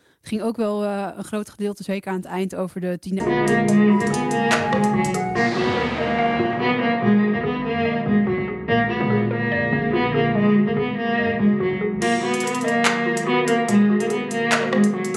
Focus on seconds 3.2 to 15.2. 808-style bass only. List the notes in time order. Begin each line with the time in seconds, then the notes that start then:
Already playing: A#1
4.00 G#1
4.10 G#1
4.52 G#2
4.63 G#1
4.73 F#1
4.93 G#1
5.05 G#1
5.25 D#2
5.35 D#1
5.56 D#2
5.67 D#2
6.19 F#1
6.30 D#2
6.39 D#1
6.81 D1
7.34 B1
7.44 A#1
7.64 F#2
8.06 B1
8.27 B1
8.38 B1
8.59 D#2
8.69 A#1
8.89 B1
9.00 A#2
9.52 F2
9.73 A#1
10.67 G#1
10.77 G#1
11.19 G#2
11.30 G#1
11.39 F#1
11.60 G#1
11.71 G#1
11.92 D#2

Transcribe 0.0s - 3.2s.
Het ging ook wel eh, een groot gedeelte, zeker aan het eind, over de